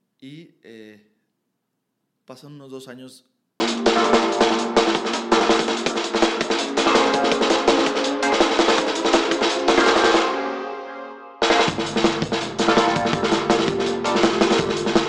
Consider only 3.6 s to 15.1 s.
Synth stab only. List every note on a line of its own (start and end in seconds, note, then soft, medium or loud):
3.96 5.30 G3 medium
3.96 5.30 A#3 medium
3.96 5.30 F4 medium
3.96 5.30 A4 medium
5.32 5.42 G3 medium
5.32 5.42 A#3 medium
5.32 5.42 F4 medium
5.32 5.42 A4 medium
6.87 8.21 A#3 medium
6.87 8.21 C#4 medium
6.87 8.21 G#4 medium
6.87 8.21 C5 medium
8.23 8.33 A#3 medium
8.23 8.33 C#4 medium
8.23 8.33 G#4 medium
8.23 8.33 C5 medium
9.77 11.11 A#3 medium
9.77 11.11 C#4 medium
9.77 11.11 G#4 medium
9.77 11.11 C5 medium
11.50 11.60 A#3 medium
11.50 11.60 C#4 medium
11.50 11.60 G#4 medium
11.50 11.60 C5 loud
12.68 14.02 G3 medium
12.68 14.02 A#3 medium
12.68 14.02 F4 medium
12.68 14.02 A4 medium
14.04 14.15 G3 medium
14.04 14.15 A#3 medium
14.04 14.15 F4 medium
14.04 14.15 A4 medium